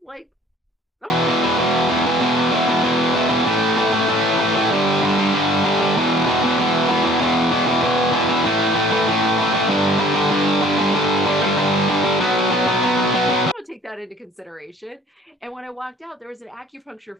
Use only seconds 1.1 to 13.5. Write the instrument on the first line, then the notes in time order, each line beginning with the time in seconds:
distorted electric guitar
Already playing: E2 B2 E3
1.28 E2 B2 E3
1.43 E2 B2 E3
1.58 E2 B2 E3
1.89 E2 B2 E3
2.06 E2 B2 E3
2.21 E2 B2 E3
2.52 E2 B2 E3
2.68 E2 B2 E3
2.84 E2 B2 E3
3.14 E2 B2 E3
3.29 E2 B2 E3
3.45 A2 E3 A3
3.77 A2 E3 A3
3.93 A2 E3 A3
4.08 A2 E3 A3
4.39 A2 E3 A3
4.56 A2 E3 A3
4.70 G2 D3 G3
5.02 G2 D3 G3
5.18 G2 D3 G3
5.34 G2 D3 G3
5.65 G2 D3 G3
5.81 G2 D3 G3
5.96 E2 B2 E3
6.27 E2 B2 E3
6.43 E2 B2 E3
6.59 E2 B2 E3
6.89 E2 B2 E3
7.04 E2 B2 E3
7.20 E2 B2 E3
7.52 E2 B2 E3
7.66 E2 B2 E3
7.82 E2 B2 E3
8.12 E2 B2 E3
8.28 E2 B2 E3
8.44 A2 E3 A3
8.75 A2 E3 A3
8.91 A2 E3 A3
9.07 A2 E3 A3
9.38 A2 E3 A3
9.53 A2 E3 A3
9.68 G2 D3 G3
9.99 G2 D3 G3
10.14 G2 D3 G3
10.31 G2 D3 G3
10.62 G2 D3 G3
10.78 G2 D3 G3
10.94 G2 D3 G3
11.26 G2 D3 G3
11.42 G2 D3 G3
11.57 G2 D3 G3
11.89 G2 D3 G3
12.03 G2 D3 G3
12.19 B2 F#3 B3
12.50 B2 F#3 B3
12.67 B2 F#3 B3
12.83 B2 F#3 B3
13.14 B2 F#3 B3
13.29 B2 F#3 B3
13.46 E2 B2 E3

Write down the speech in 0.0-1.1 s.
like I'm